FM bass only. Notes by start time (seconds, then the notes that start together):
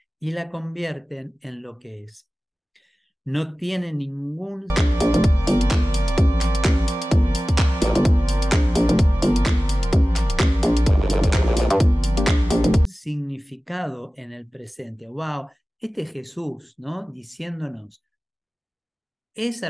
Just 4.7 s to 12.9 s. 4.77 A#1
5.01 A#1
5.14 F1
5.47 G1
5.71 G1
6.18 A1
6.65 A1
7.11 G1
7.95 G1
8.05 G1
8.52 A#1
8.75 A#1
8.89 F1
9.22 G1
9.46 G1
9.93 A1
10.40 A1
10.63 A#1
11.70 G2
11.80 G1
12.27 A#1
12.50 A#1
12.64 F1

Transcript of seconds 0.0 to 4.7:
y la convierten en lo que es. No tiene ningún